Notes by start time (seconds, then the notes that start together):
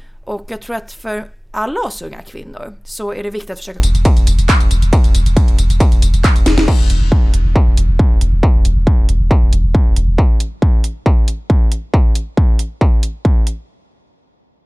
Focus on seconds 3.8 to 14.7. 3.83 E1, open hi-hat, tambourine
3.95 E1, closed hi-hat, tambourine
4.05 kick, closed hi-hat, ride, tambourine
4.17 E1, closed hi-hat, tambourine
4.27 E1, open hi-hat, tambourine
4.39 E1, closed hi-hat, tambourine
4.49 kick, clap, closed hi-hat, ride, tambourine
4.60 E1, closed hi-hat, tambourine
4.71 E1, open hi-hat, tambourine
4.82 E1, closed hi-hat, tambourine
4.93 kick, closed hi-hat, ride, tambourine
5.04 E1, closed hi-hat, tambourine
5.15 E1, open hi-hat, tambourine
5.26 E1, closed hi-hat, tambourine
5.37 kick, closed hi-hat, ride, tambourine
5.48 E1, closed hi-hat
5.59 E1, open hi-hat, tambourine
5.70 E1, closed hi-hat, tambourine
5.80 kick, closed hi-hat, ride, tambourine
5.92 E1, closed hi-hat, tambourine
6.02 E1, open hi-hat, tambourine
6.14 E1, closed hi-hat, tambourine
6.24 kick, clap, closed hi-hat, ride, tambourine
6.36 E1, closed hi-hat, tambourine
6.46 E1, snare, open hi-hat, tambourine
6.58 E1, snare, closed hi-hat, tambourine
6.68 kick, crash
6.79 E1
6.90 E1, open hi-hat
7.01 E1
7.12 kick
7.23 E1
7.34 E1, open hi-hat
7.45 E1
7.56 kick
7.67 E1
7.77 E1, open hi-hat
7.89 E1
7.99 kick
8.11 E1
8.21 E1, open hi-hat
8.33 E1
8.43 kick
8.55 E1
8.65 E1, open hi-hat
8.77 E1
8.87 kick
8.98 E1
9.09 E1, open hi-hat
9.20 E1
9.31 kick
9.42 E1
9.53 E1, open hi-hat
9.64 E1
9.75 kick
9.86 E1
9.96 E1, open hi-hat
10.08 E1
10.18 kick
10.40 open hi-hat
10.62 kick
10.84 open hi-hat
11.06 kick
11.28 open hi-hat
11.50 kick
11.72 open hi-hat
11.94 kick
12.15 open hi-hat
12.37 kick
12.59 open hi-hat
12.81 kick
13.03 open hi-hat
13.25 kick
13.47 open hi-hat